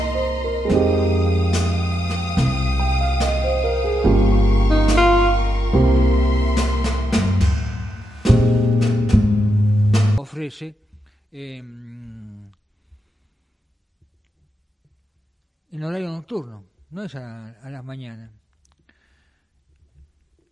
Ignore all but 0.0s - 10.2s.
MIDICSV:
0, 0, Header, 1, 6, 480
1, 0, Start_track
1, 0, Key_signature, -4, "minor"
1, 0, Tempo, 839161
1, 403, Time_signature, 4, 2, 24, 8
1, 5822, End_track
2, 0, Start_track
2, 0, Title_t, "String section"
2, 0, Program_c, 0, 48
2, 0, Note_on_c, 0, 75, 52
2, 0, Note_on_c, 0, 82, 58
2, 0, Note_on_c, 0, 84, 62
2, 389, Note_off_c, 0, 84, 0
2, 391, Note_off_c, 0, 75, 0
2, 391, Note_off_c, 0, 82, 0
2, 401, Note_on_c, 0, 77, 56
2, 402, Note_on_c, 0, 79, 53
2, 403, Note_on_c, 0, 87, 65
2, 2301, Note_off_c, 0, 87, 0
2, 2307, Note_on_c, 0, 70, 61
2, 2309, Note_on_c, 0, 85, 71
2, 3257, Note_off_c, 0, 77, 0
2, 3265, Note_off_c, 0, 85, 0
2, 3275, Note_on_c, 0, 76, 58
2, 3281, Note_on_c, 0, 84, 69
2, 4218, Note_off_c, 0, 70, 0
2, 4220, Note_off_c, 0, 79, 0
2, 4231, Note_off_c, 0, 76, 0
2, 4234, Note_off_c, 0, 84, 0
2, 5822, End_track
3, 0, Start_track
3, 0, Title_t, "Grand piano"
3, 0, Program_c, 1, 0
3, 0, Control_c, 1, 64, 127
3, 0, Note_on_c, 1, 58, 49
3, 0, Note_on_c, 1, 63, 42
3, 0, Note_on_c, 1, 64, 43
3, 0, Note_on_c, 1, 68, 52
3, 0, Note_on_c, 1, 75, 42
3, 83, Note_on_c, 1, 72, 40
3, 219, Note_off_c, 1, 75, 0
3, 254, Note_on_c, 1, 70, 39
3, 331, Note_off_c, 1, 72, 0
3, 371, Note_on_c, 1, 56, 54
3, 387, Note_on_c, 1, 60, 49
3, 391, Note_off_c, 1, 58, 0
3, 396, Note_off_c, 1, 63, 0
3, 404, Note_off_c, 1, 64, 0
3, 407, Note_off_c, 1, 68, 0
3, 410, Control_c, 1, 64, 0
3, 413, Note_on_c, 1, 63, 53
3, 429, Note_on_c, 1, 67, 59
3, 496, Note_off_c, 1, 70, 0
3, 510, Control_c, 1, 64, 127
3, 1599, Note_on_c, 1, 79, 41
3, 1721, Note_on_c, 1, 77, 46
3, 1748, Note_off_c, 1, 79, 0
3, 1836, Note_on_c, 1, 75, 48
3, 1888, Note_off_c, 1, 77, 0
3, 1966, Note_on_c, 1, 72, 44
3, 2061, Note_off_c, 1, 75, 0
3, 2081, Note_on_c, 1, 70, 43
3, 2168, Note_off_c, 1, 72, 0
3, 2197, Note_on_c, 1, 68, 51
3, 2229, Note_off_c, 1, 70, 0
3, 2304, Note_off_c, 1, 56, 0
3, 2309, Note_off_c, 1, 67, 0
3, 2310, Note_on_c, 1, 61, 42
3, 2311, Note_on_c, 1, 58, 49
3, 2312, Note_off_c, 1, 60, 0
3, 2318, Note_on_c, 1, 65, 46
3, 2318, Note_on_c, 1, 67, 53
3, 2325, Note_off_c, 1, 63, 0
3, 2327, Control_c, 1, 64, 0
3, 2366, Note_off_c, 1, 68, 0
3, 2433, Control_c, 1, 64, 127
3, 3270, Note_off_c, 1, 58, 0
3, 3276, Note_off_c, 1, 61, 0
3, 3278, Note_on_c, 1, 58, 51
3, 3279, Note_off_c, 1, 65, 0
3, 3279, Note_off_c, 1, 67, 0
3, 3282, Note_on_c, 1, 60, 44
3, 3285, Note_on_c, 1, 64, 43
3, 3287, Control_c, 1, 64, 0
3, 3288, Note_on_c, 1, 67, 55
3, 3399, Control_c, 1, 64, 127
3, 4243, Note_off_c, 1, 58, 0
3, 4245, Note_off_c, 1, 60, 0
3, 4246, Note_off_c, 1, 64, 0
3, 4247, Note_off_c, 1, 67, 0
3, 4250, Control_c, 1, 64, 0
3, 4357, Control_c, 1, 64, 127
3, 4725, Note_on_c, 1, 56, 37
3, 4725, Note_on_c, 1, 63, 34
3, 4727, Note_on_c, 1, 60, 36
3, 4730, Note_on_c, 1, 67, 44
3, 5013, Note_off_c, 1, 56, 0
3, 5013, Note_off_c, 1, 63, 0
3, 5014, Note_off_c, 1, 60, 0
3, 5016, Note_off_c, 1, 67, 0
3, 5822, End_track
4, 0, Start_track
4, 0, Title_t, "Tenor saxophone"
4, 0, Program_c, 2, 66
4, 2691, Note_on_c, 2, 63, 66
4, 2816, Note_off_c, 2, 63, 0
4, 2843, Note_on_c, 2, 65, 83
4, 3022, Note_off_c, 2, 65, 0
4, 5822, End_track
5, 0, Start_track
5, 0, Title_t, "Upright bass"
5, 0, Program_c, 3, 32
5, 0, Note_on_c, 3, 36, 69
5, 376, Note_off_c, 3, 36, 0
5, 398, Note_on_c, 3, 41, 79
5, 1336, Note_off_c, 3, 41, 0
5, 1355, Note_on_c, 3, 36, 76
5, 2295, Note_off_c, 3, 36, 0
5, 2315, Note_on_c, 3, 31, 74
5, 3255, Note_off_c, 3, 31, 0
5, 3279, Note_on_c, 3, 36, 75
5, 4060, Note_off_c, 3, 36, 0
5, 4086, Note_on_c, 3, 42, 63
5, 4234, Note_off_c, 3, 42, 0
5, 4740, Note_on_c, 3, 46, 59
5, 5190, Note_off_c, 3, 46, 0
5, 5221, Note_on_c, 3, 44, 61
5, 5822, Note_off_c, 3, 44, 0
5, 5822, End_track
6, 0, Start_track
6, 0, Title_t, "Drums"
6, 397, Note_on_c, 9, 25, 35
6, 397, Note_on_c, 9, 38, 27
6, 454, Note_off_c, 9, 38, 0
6, 875, Note_on_c, 9, 38, 42
6, 875, Note_on_c, 9, 44, 53
6, 933, Note_off_c, 9, 38, 0
6, 933, Note_off_c, 9, 44, 0
6, 1199, Note_on_c, 9, 38, 23
6, 1256, Note_off_c, 9, 38, 0
6, 1357, Note_off_c, 9, 25, 0
6, 1357, Note_on_c, 9, 25, 30
6, 1357, Note_on_c, 9, 38, 27
6, 1414, Note_off_c, 9, 38, 0
6, 1832, Note_on_c, 9, 38, 45
6, 1832, Note_on_c, 9, 44, 51
6, 1889, Note_off_c, 9, 38, 0
6, 1889, Note_off_c, 9, 44, 0
6, 2316, Note_off_c, 9, 25, 0
6, 2316, Note_on_c, 9, 25, 32
6, 2791, Note_on_c, 9, 38, 41
6, 2791, Note_on_c, 9, 44, 55
6, 2848, Note_off_c, 9, 38, 0
6, 2848, Note_off_c, 9, 44, 0
6, 3274, Note_off_c, 9, 25, 0
6, 3274, Note_on_c, 9, 25, 37
6, 3756, Note_on_c, 9, 38, 41
6, 3756, Note_on_c, 9, 44, 54
6, 3814, Note_off_c, 9, 38, 0
6, 3814, Note_off_c, 9, 44, 0
6, 3914, Note_on_c, 9, 38, 50
6, 3971, Note_off_c, 9, 38, 0
6, 4075, Note_on_c, 9, 38, 65
6, 4132, Note_off_c, 9, 38, 0
6, 4236, Note_off_c, 9, 25, 0
6, 4236, Note_on_c, 9, 25, 41
6, 4236, Note_on_c, 9, 38, 35
6, 4236, Note_on_c, 9, 51, 56
6, 4238, Note_on_c, 9, 36, 60
6, 4293, Note_off_c, 9, 38, 0
6, 4293, Note_off_c, 9, 51, 0
6, 4295, Note_off_c, 9, 36, 0
6, 4719, Note_on_c, 9, 38, 47
6, 4776, Note_off_c, 9, 38, 0
6, 5039, Note_on_c, 9, 38, 29
6, 5096, Note_off_c, 9, 38, 0
6, 5199, Note_off_c, 9, 25, 0
6, 5199, Note_on_c, 9, 25, 37
6, 5199, Note_on_c, 9, 38, 35
6, 5256, Note_off_c, 9, 38, 0
6, 5683, Note_on_c, 9, 38, 48
6, 5740, Note_off_c, 9, 38, 0
6, 5822, Note_off_c, 9, 25, 0
6, 5822, End_track
0, 0, End_of_file